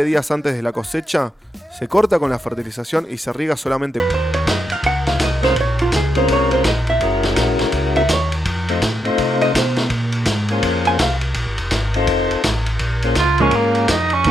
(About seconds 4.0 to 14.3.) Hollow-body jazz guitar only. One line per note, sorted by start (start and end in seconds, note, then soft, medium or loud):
4.00 4.12 B4 medium
4.14 4.34 C5 medium
4.35 4.50 C#5 medium
4.50 4.72 D#5 loud
4.72 4.84 F5 loud
4.86 5.07 F#5 loud
5.08 5.20 F5 medium
5.24 5.44 D#5 medium
5.44 5.57 C5 medium
5.61 5.81 C#5 medium
5.82 5.94 F4 medium
5.96 6.16 G#4 medium
6.18 6.30 C5 medium
6.33 6.53 C#5 loud
6.53 6.65 C5 medium
6.68 6.88 D#5 medium
6.90 7.35 E5 medium
7.97 8.10 E5 medium
8.13 8.34 C#5 medium
9.42 9.55 D#5 loud
9.58 9.79 C5 medium
10.87 11.00 G#5 loud
11.02 11.15 F5 medium
13.40 13.52 F3 medium
13.40 13.53 G#3 medium
13.40 13.53 C#4 medium
14.27 14.31 D#3 soft
14.27 14.31 A#3 soft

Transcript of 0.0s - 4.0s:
días antes de la cosecha, se corta con la fertilización y se riega solamente